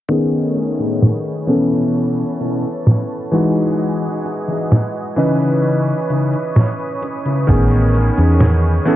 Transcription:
0.09 D#3 A3 B3 C#4 G#4 C#5 G#5 B5 D#6, closed hi-hat
0.56 muted clean electric guitar stroke, closed hi-hat
0.79 A2 B3 C#4 D#4 G#4, closed hi-hat
1.02 snare
1.47 B2 E3 B3 C#4 E4 A4 C#5 A5, closed hi-hat
1.72 closed hi-hat
1.94 closed hi-hat
2.18 closed hi-hat
2.40 B2 C#4 E4 A4, closed hi-hat
2.64 closed hi-hat
2.87 snare, closed hi-hat
3.10 closed hi-hat
3.31 E3 G#3 D#4 F#4 G#4 D#5 F#5 G#5, closed hi-hat
3.56 closed hi-hat
3.79 closed hi-hat
4.03 closed hi-hat
4.24 muted clean electric guitar stroke, closed hi-hat
4.48 E3 D#4 F#4 G#4, closed hi-hat
4.72 snare, closed hi-hat
4.95 closed hi-hat
5.16 C#3 E3 C#4 D#4 E4 B4 C#5 D#5 B5 D#6, closed hi-hat
5.41 closed hi-hat
5.64 closed hi-hat
5.87 closed hi-hat
6.09 C#3 D#4 E4 B4, closed hi-hat
6.33 closed hi-hat
6.56 snare, closed hi-hat
6.80 closed hi-hat
7.02 muted clean electric guitar stroke, closed hi-hat
7.25 C#3 D#4 E4 B4, closed hi-hat
7.47 A1 D#3 B3 C#4 G#4 G#5, kick, closed hi-hat
7.72 closed hi-hat
7.94 muted clean electric guitar stroke, closed hi-hat
8.17 E2 C#4 D#4 G#4 B4, closed hi-hat
8.40 snare, closed hi-hat
8.64 closed hi-hat
8.85 E3 B3 C#4 E4 A4 A5 B5 E6, closed hi-hat

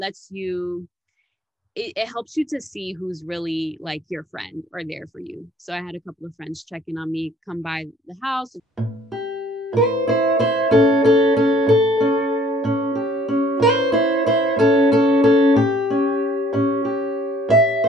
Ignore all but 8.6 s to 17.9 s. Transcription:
8.77 A2
9.12 G4
9.73 A2 E4 C5
10.07 E4 C5
10.39 E4 C5
10.71 A2 C#4 A4
11.04 C#4 A4
11.37 C#4 A4
11.67 A2 A4
12.00 C#4
12.64 A2 C#4
12.95 G4
13.28 C#4
13.60 A2 E4 C5
13.92 E4 C5
14.26 E4 C5
14.56 A2 C#4 A4
14.92 C#4 A4
15.24 C#4 A4
15.55 A2 G4
15.90 C#4
16.53 A2 C#4
16.85 G4
17.49 A2 E5
17.84 C5

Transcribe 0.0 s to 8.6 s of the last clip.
lets you it, it, helps you to see who's really like your friend or there for you. So I had a couple of friends checking on me, come by the house to